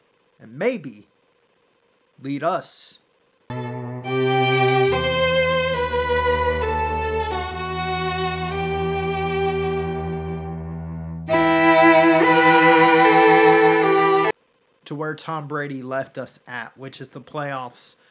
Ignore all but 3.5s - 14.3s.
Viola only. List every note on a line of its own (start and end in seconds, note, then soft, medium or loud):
3.50 3.66 A4 medium
4.06 4.94 G4 medium
4.92 5.75 C5 medium
5.74 6.63 B4 medium
6.61 7.32 A4 medium
7.31 7.54 F#4 medium
7.54 8.51 F#4 medium
8.50 10.37 G4 soft
11.30 14.31 E3 medium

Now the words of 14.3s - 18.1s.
to where Tom Brady left us at, which is the playoffs